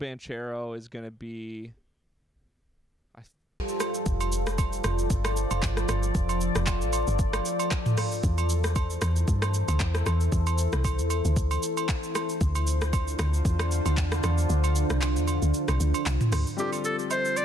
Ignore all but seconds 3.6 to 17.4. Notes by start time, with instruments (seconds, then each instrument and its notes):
Already playing: ambient pad G3 F4 A4 C5
3.68 shaker
3.80 ambient pad F3 D5, cross-stick, high agogo, shaker
3.94 shaker
4.06 log drum bass F1, kick, shaker
4.20 high agogo, shaker
4.32 shaker
4.47 cross-stick, shaker
4.58 kick, high agogo, shaker
4.73 shaker
4.84 log drum bass F1, cross-stick, high agogo, shaker
4.99 shaker
5.10 log drum bass G1, kick, shaker
5.25 cross-stick, high agogo, shaker
5.37 shaker
5.51 log drum bass F1, high agogo, shaker
5.63 log drum bass G1, kick, clap, shaker
5.77 cross-stick, shaker
5.89 log drum bass G1, cross-stick, high agogo, shaker
6.03 shaker
6.15 log drum bass F1, kick, shaker
6.29 high agogo, shaker
6.41 shaker
6.55 log drum bass F1, cross-stick, shaker
6.67 kick, clap, high agogo, shaker
6.81 log drum bass A1, shaker
6.93 high agogo, shaker
7.07 log drum bass G1, shaker
7.19 kick, shaker
7.33 cross-stick, high agogo, shaker
7.45 shaker
7.59 high agogo, shaker
7.71 kick, clap, shaker
7.86 mid tom, shaker
7.97 ambient pad E4 A4 C5, cross-stick, open hi-hat, high agogo, shaker
8.12 shaker
8.23 log drum bass E2, kick, shaker
8.38 high agogo, shaker
8.50 shaker
8.64 cross-stick, shaker
8.76 kick, high agogo, shaker
8.90 shaker
9.01 log drum bass E2, cross-stick, high agogo, shaker
9.16 shaker
9.28 log drum bass G2, kick, shaker
9.42 cross-stick, high agogo, shaker
9.54 shaker
9.68 log drum bass D2, high agogo, shaker
9.80 log drum bass E2, kick, clap, shaker
9.95 cross-stick, shaker
10.06 log drum bass E2, cross-stick, high agogo, shaker
10.21 shaker
10.32 log drum bass E2, kick, shaker
10.47 high agogo, shaker
10.58 shaker
10.73 log drum bass C2, cross-stick, shaker
10.84 kick, high agogo, shaker
10.99 log drum bass E2, shaker
11.10 high agogo, shaker
11.25 log drum bass D2, shaker
11.36 kick, shaker
11.51 high agogo, shaker
11.63 shaker
11.77 high agogo, shaker
11.89 kick, clap, shaker
12.03 shaker
12.15 cross-stick, high agogo, shaker
12.29 shaker
12.41 log drum bass D2, ambient pad D3 D4 F4, kick, shaker
12.55 high agogo, shaker
12.67 shaker
12.82 cross-stick, shaker
12.93 kick, high agogo, shaker
13.08 shaker
13.19 log drum bass D2, cross-stick, high agogo, shaker
13.34 shaker
13.45 log drum bass E2, kick, shaker
13.59 cross-stick, high agogo, shaker
13.71 shaker
13.86 log drum bass D2, high agogo, shaker
13.97 log drum bass E2, kick, clap, shaker
14.12 cross-stick, shaker
14.23 log drum bass E2, cross-stick, high agogo, shaker
14.38 shaker
14.50 log drum bass D2, shaker
14.64 high agogo, shaker
14.76 shaker
14.90 log drum bass C2, cross-stick, shaker
15.02 clap, high agogo, shaker
15.16 log drum bass E2, shaker
15.27 high agogo, shaker
15.42 log drum bass D2, shaker
15.54 shaker
15.68 log drum bass C2, cross-stick, high agogo, shaker
15.80 log drum bass D2, shaker
15.94 high agogo, shaker
16.06 log drum bass C2, clap, shaker
16.21 mid tom, shaker
16.32 log drum bass D2, cross-stick, open hi-hat, high agogo, shaker
16.47 shaker
16.57 grand piano G3 C4 D4 F4, ambient pad G3 F4 A4 C5, clarinet G4, shaker
16.61 grand piano A4
16.73 high agogo, shaker
16.85 clarinet A4, shaker
16.99 shaker
17.11 clarinet C5, high agogo, low woodblock, shaker
17.25 shaker
17.36 clarinet D5, high agogo, shaker